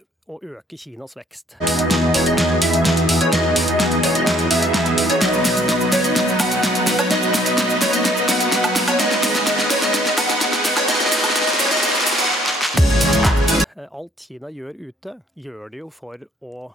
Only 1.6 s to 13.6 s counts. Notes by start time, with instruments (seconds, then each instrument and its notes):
Already playing: supersaw synth E3 B3 D#4 G#4 D#5, analog synth pad E3 B3 F#4 G#4, digital synth lead D#5, riser
1.67 detuned saw bass E2, open hi-hat
1.79 detuned saw bass E2, closed hi-hat
1.91 detuned saw bass E2, snare, closed hi-hat
2.14 detuned saw bass E1, supersaw synth E3 B3 D#4 G#4 C#5, digital synth lead C#5, open hi-hat
2.26 supersaw synth E3 B3 D#4 G#4 D#5, digital synth lead D#5, closed hi-hat
2.38 detuned saw bass E2, snare, closed hi-hat
2.62 detuned saw bass E2, supersaw synth E3 B3 D#4 G#4 E5, digital synth lead E5, open hi-hat
2.73 closed hi-hat
2.85 detuned saw bass E2, snare, closed hi-hat
2.97 closed hi-hat
3.09 detuned saw bass E2, open hi-hat
3.21 supersaw synth E3 B3 D#4 G#4 C#5, digital synth lead C#5, closed hi-hat
3.32 detuned saw bass E2, supersaw synth E3 B3 D#4 G#4 D#5, digital synth lead D#5, snare, closed hi-hat
3.56 detuned saw bass E2, open hi-hat
3.68 detuned saw bass E2, closed hi-hat
3.80 detuned saw bass E2, snare, closed hi-hat
3.92 closed hi-hat
4.03 detuned saw bass E1, supersaw synth E3 B3 D#4 G#4 C#5, digital synth lead C#5, open hi-hat
4.15 supersaw synth E3 B3 D#4 G#4 D#5, digital synth lead D#5, closed hi-hat
4.27 detuned saw bass E2, snare, closed hi-hat
4.39 closed hi-hat
4.50 detuned saw bass E2, supersaw synth E3 B3 D#4 G#4 E5, digital synth lead E5, open hi-hat
4.62 closed hi-hat
4.74 detuned saw bass E2, snare, closed hi-hat
4.86 closed hi-hat
4.98 detuned saw bass E2, open hi-hat
5.10 supersaw synth E3 B3 D#4 G#4 C#5, digital synth lead C#5, closed hi-hat
5.21 detuned saw bass B1, analog synth pad F#3 B3, supersaw synth F#3 B3 D#4 B4 D#5, digital synth lead D#5, snare, closed hi-hat, cabasa
5.33 cabasa
5.45 detuned saw bass B1, snare, open hi-hat, cabasa
5.57 detuned saw bass B1, closed hi-hat, cabasa
5.69 detuned saw bass B1, snare, closed hi-hat, cabasa
5.81 cabasa
5.92 detuned saw bass F#1, supersaw synth F#3 B3 D#4 B4 C#5, digital synth lead C#5, snare, open hi-hat, cabasa
6.04 supersaw synth F#3 B3 D#4 B4 D#5, digital synth lead D#5, closed hi-hat, cabasa
6.16 detuned saw bass B1, snare, closed hi-hat, cabasa
6.28 cabasa
6.40 detuned saw bass B1, supersaw synth F#3 B3 D#4 B4 F#5, digital synth lead F#5, snare, open hi-hat, cabasa, high woodblock
6.52 closed hi-hat, cabasa
6.63 detuned saw bass B1, snare, closed hi-hat, cabasa
6.75 closed hi-hat, cabasa
6.87 detuned saw bass B1, snare, open hi-hat, cabasa
6.99 supersaw synth F#3 B3 D#4 B4 C#5, digital synth lead C#5, closed hi-hat, cabasa, high woodblock
7.11 detuned saw bass B1, supersaw synth F#3 B3 D#4 B4 D#5, digital synth lead D#5, snare, closed hi-hat, cabasa
7.23 cabasa
7.34 detuned saw bass B1, snare, open hi-hat, cabasa
7.46 detuned saw bass B1, closed hi-hat, cabasa
7.58 detuned saw bass B1, snare, closed hi-hat, cabasa
7.70 cabasa
7.81 detuned saw bass F#1, supersaw synth F#3 B3 D#4 B4 C#5, digital synth lead C#5, snare, open hi-hat, cabasa
7.93 supersaw synth F#3 B3 D#4 B4 D#5, digital synth lead D#5, closed hi-hat, cabasa
8.05 detuned saw bass B1, snare, closed hi-hat, cabasa
8.17 cabasa
8.28 detuned saw bass B1, supersaw synth F#3 B3 D#4 B4 F#5, digital synth lead F#5, snare, open hi-hat, cabasa
8.40 closed hi-hat, cabasa
8.52 detuned saw bass B1, snare, closed hi-hat, cabasa
8.64 closed hi-hat, cabasa, high woodblock
8.76 detuned saw bass B1, snare, open hi-hat, cabasa
8.88 supersaw synth F#3 B3 D#4 B4 C#5, digital synth lead C#5, closed hi-hat, cabasa, high woodblock
8.99 detuned saw bass G#1, analog synth pad G#3 B3, supersaw synth G#3 B3 D#4 B4 D#5, digital synth lead D#5, snare, closed hi-hat, cabasa
9.11 snare, cabasa
9.23 detuned saw bass G#1, snare, open hi-hat, cabasa
9.35 detuned saw bass G#1, snare, closed hi-hat, cabasa
9.47 detuned saw bass G#1, snare, closed hi-hat, cabasa
9.59 snare, cabasa
9.70 detuned saw bass G#2, supersaw synth G#3 B3 D#4 B4 C#5, digital synth lead C#5, snare, open hi-hat, cabasa
9.82 supersaw synth G#3 B3 D#4 B4 D#5, digital synth lead D#5, snare, closed hi-hat, cabasa
9.94 detuned saw bass G#1, snare, closed hi-hat, cabasa
10.06 snare, cabasa
10.18 detuned saw bass G#1, supersaw synth G#3 B3 D#4 B4 F#5, digital synth lead F#5, snare, open hi-hat, cabasa, high woodblock
10.29 snare, closed hi-hat, cabasa
10.41 detuned saw bass G#1, snare, closed hi-hat, cabasa
10.53 snare, closed hi-hat, cabasa
10.65 detuned saw bass G#1, snare, open hi-hat, cabasa
10.77 supersaw synth G#3 B3 D#4 B4 C#5, digital synth lead C#5, snare, closed hi-hat, cabasa, high woodblock
10.88 detuned saw bass G#1, supersaw synth G#3 B3 D#4 B4 D#5, digital synth lead D#5, snare, closed hi-hat, noise sweep, cabasa
10.94 snare
11.00 snare, closed hi-hat, cabasa
11.06 snare
11.12 detuned saw bass G#1, snare, open hi-hat, cabasa
11.18 snare
11.24 detuned saw bass G#1, snare, closed hi-hat, cabasa, high woodblock
11.30 snare
11.36 detuned saw bass G#1, snare, closed hi-hat, cabasa
11.42 snare
11.47 snare, closed hi-hat, cabasa
11.53 snare
11.59 detuned saw bass G#2, supersaw synth G#3 B3 D#4 B4 C#5, digital synth lead C#5, snare, open hi-hat, cabasa
11.65 snare
11.71 supersaw synth G#3 B3 D#4 B4 D#5, digital synth lead D#5, snare, closed hi-hat, cabasa
11.77 snare
11.83 detuned saw bass G#2, snare, closed hi-hat, cabasa
11.89 snare
11.95 snare, closed hi-hat, cabasa
12.01 snare
12.07 detuned saw bass G#1, snare, open hi-hat, cabasa
12.12 snare
12.18 supersaw synth G#3 B3 D#4 B4 F#5, digital synth lead F#5, snare, closed hi-hat, cabasa
12.24 snare
12.30 snare
12.46 snare
12.62 snare
12.77 detuned saw bass C#2, supersaw synth E3 G#3 C#4 G#4 C#5, analog synth pad G#3 C#4 E4, digital synth lead C#5, kick, closed hi-hat, crash, impact, cabasa
12.89 cabasa
13.01 detuned saw bass C#2, open hi-hat, cabasa
13.13 detuned saw bass C#2, closed hi-hat, cabasa
13.25 kick, clap, closed hi-hat, cabasa
13.37 cabasa
13.48 detuned saw bass G#1, supersaw synth E3 G#3 C#4 G#4 B4, digital synth lead B4, open hi-hat, cabasa
13.60 supersaw synth E3 G#3 C#4 G#4 C#5, digital synth lead C#5, closed hi-hat, cabasa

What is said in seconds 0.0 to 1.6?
å øke Kinas vekst.